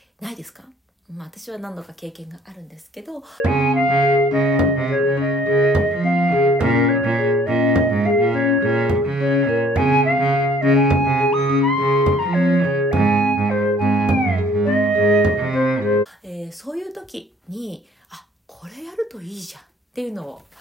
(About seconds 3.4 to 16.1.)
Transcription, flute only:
X:1
M:11/8
L:1/16
Q:1/4=104
K:Db
V:1 name="Flute"
a2 f4 e4 d2 e6 f4 | B2 d4 e4 f2 d4 z2 d4 | a2 f4 e a4 e'2 c'4 b d4 | a4 c2 a4 z2 e6 c2 c2 |]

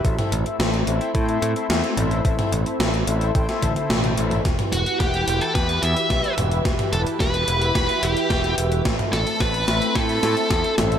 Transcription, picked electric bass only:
X:1
M:4/4
L:1/8
Q:1/4=109
K:Em
V:1 name="Picked electric bass" clef=bass
A,,, A,,, A,,, A,,, A,, A,, E,, A,,, | A,,, A,,, A,,, A,,, A,,, A,,, A,,, A,,, | E,,, E,,, E,,, E,,, E,, E,, B,,, E,,, | E,,, E,,, E,,, E,,, E,,, E,,, E,,, E,,, |
A,,, A,,, A,,, A,,, A,, A,, E,, A,,, |]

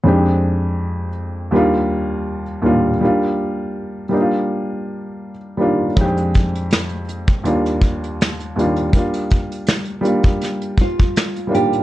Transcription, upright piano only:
X:1
M:4/4
L:1/8
Q:"Swing 16ths" 1/4=81
K:Gphr
V:1 name="Upright piano"
[F,,A,CDG]3 z [E,,G,B,DF]2 z [E,,G,B,DF] | [G,B,DF]3 [G,B,DEF]3 z [G,B,DF] | [F,,A,CDG]3 z [E,,G,B,DF]2 z [E,,G,B,DF] | [G,B,DF]3 [G,B,DF]3 z [G,B,DF] |]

